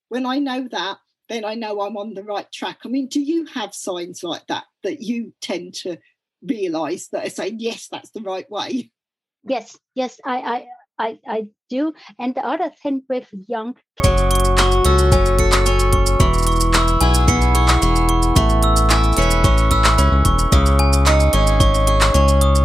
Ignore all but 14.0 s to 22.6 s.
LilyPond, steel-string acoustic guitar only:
\new Staff \with { instrumentName = "Steel-string acoustic guitar" } { \time 4/4 \key cis \minor \tempo 4 = 111 fis4 fis'8 <cis' fis' a'>8 cis'8 a'8 cis'4 | e4 e'8 <b e' gis'>8 b8 gis'8 b4 | a4 e'8 <cis' e' b'>8 cis'8 b'8 cis'4 | cis4 dis'8 <cis' dis' gis'>8 cis'8 gis'8 cis'4 | }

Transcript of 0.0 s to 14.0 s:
When I know that, then I know I'm on the right track. I mean, do you have signs like that that you tend to realize that are saying, yes, that's the right way? Yes, yes, I, I, I, I do. And the other thing with young